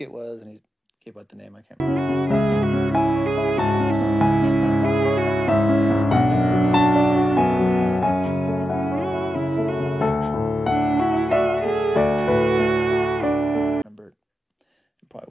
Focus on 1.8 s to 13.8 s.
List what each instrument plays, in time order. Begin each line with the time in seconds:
Already playing: grand piano F#2 C#3 C#4 F#4 C#5 F#5 G#5, cello E4
1.87 grand piano C#4
1.98 cello F#4
2.09 grand piano C#3
2.30 grand piano C#2 E5, cello G#4
2.52 grand piano G#2
2.62 cello F#4
2.73 grand piano C#4
2.95 cello E4, grand piano E4 G#5
3.16 grand piano C#5
3.26 cello G#4
3.37 grand piano E4
3.58 grand piano G#2 A5, cello F#4
3.80 grand piano C#4
3.90 cello E4
4.01 grand piano G#2
4.21 grand piano C#2 G#5
4.42 grand piano C#4
4.63 grand piano G#2
4.83 grand piano E4, cello G#4
5.05 grand piano C#5
5.17 cello F#4
5.26 grand piano E4
5.48 grand piano G#2 E5, cello E4
5.69 grand piano C#4
5.90 grand piano G#2
6.10 grand piano B1 F#5, cello D4
6.32 grand piano F#2
6.52 grand piano F#3
6.73 grand piano F#4 A5
6.96 grand piano D5
7.16 grand piano F#4
7.37 grand piano F#2 G#5, cello B3
7.59 grand piano F#3
7.82 grand piano F#2
8.03 grand piano F#2 G#5, cello C#4
8.26 grand piano C#3
8.47 grand piano A3
8.70 cello C#4, grand piano E4 F#5
8.92 grand piano C#5
9.03 cello F#4
9.13 grand piano E4
9.34 grand piano C#3, cello E4
9.58 grand piano A3
9.68 cello F#4
9.80 grand piano C#3
10.01 grand piano D2 A4
10.34 grand piano A2
10.66 grand piano A3 F#5, cello D4
10.99 cello E4, grand piano F#4
11.31 cello F#4, grand piano D5 E5
11.64 grand piano A3, cello G#4
11.95 grand piano D2 D5, cello F#4
12.28 grand piano A2 B4
12.59 grand piano A3
12.91 grand piano F#4
13.23 cello D4, grand piano D5
13.55 grand piano A3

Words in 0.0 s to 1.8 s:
it was, and he gave out the name. I can't